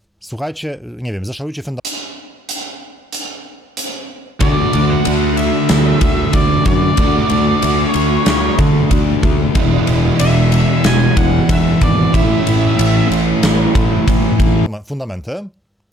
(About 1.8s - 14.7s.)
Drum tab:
RD |--------|xxxxxxxx|xxxxxxxx|xxxxxxxx|
HH |x-x-x-x-|--------|--------|--------|
SD |--------|----o---|----o---|----o---|
BD |--------|o----ooo|o----ooo|o----ooo|

RD |xxxxxxxx|
HH |--------|
SD |----o---|
BD |o----ooo|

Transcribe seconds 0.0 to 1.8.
słuchajcie, nie wiem, zaszalujcie